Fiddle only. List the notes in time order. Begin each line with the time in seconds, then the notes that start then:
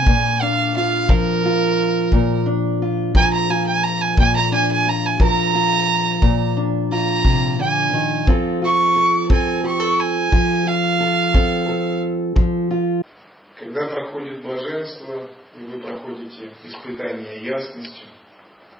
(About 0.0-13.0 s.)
Already playing: G#5
0.41 F5
0.77 F5
1.10 A#4
3.16 G#5
3.33 A#5
3.51 G#5
3.67 G#5
3.84 A#5
4.01 G#5
4.19 G#5
4.36 A#5
4.54 G#5
4.72 G#5
4.89 A#5
5.06 G#5
5.24 A#5
6.93 A#5
7.61 G#5
8.65 C#6
9.32 G#5
9.67 C#6
10.00 G#5
10.67 F5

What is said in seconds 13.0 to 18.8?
Когда проходит блаженство, и вы проходите испытание ясностью,